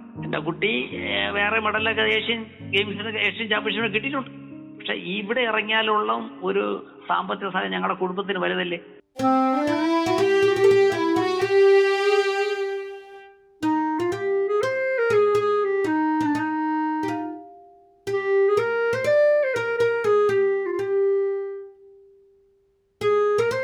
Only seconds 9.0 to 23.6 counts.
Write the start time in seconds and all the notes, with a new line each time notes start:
9.18 C4
9.22 C4
9.54 D4
9.61 D4
9.67 E4
9.73 E4
10.06 F#4
10.18 G4
10.43 G4
10.47 F#4 G4
10.56 G4
10.64 A4
10.71 G4
10.91 E4
10.97 E4
11.16 F#4
11.21 F#4
11.40 G4
11.45 G4
12.06 G#4
12.22 G4
12.40 G#4
12.56 G4
13.63 D#4
13.99 F4
14.11 G4
14.48 G#4
14.62 C5
14.98 A#4
15.10 G#4
15.35 G#4
15.40 G#4
15.64 G4
15.84 D#4
16.21 D4
16.25 D4
16.35 D#4
16.39 D#4
17.03 G4
17.08 F4
18.07 G4
18.13 G4
18.48 G#4
18.57 A#4
18.93 C5
19.04 D5
19.43 C5
19.54 A#4
19.78 A#4
20.04 G#4
20.29 G4
20.66 F4
20.72 F4
20.79 G4
23.01 G#4
23.38 A#4
23.51 C5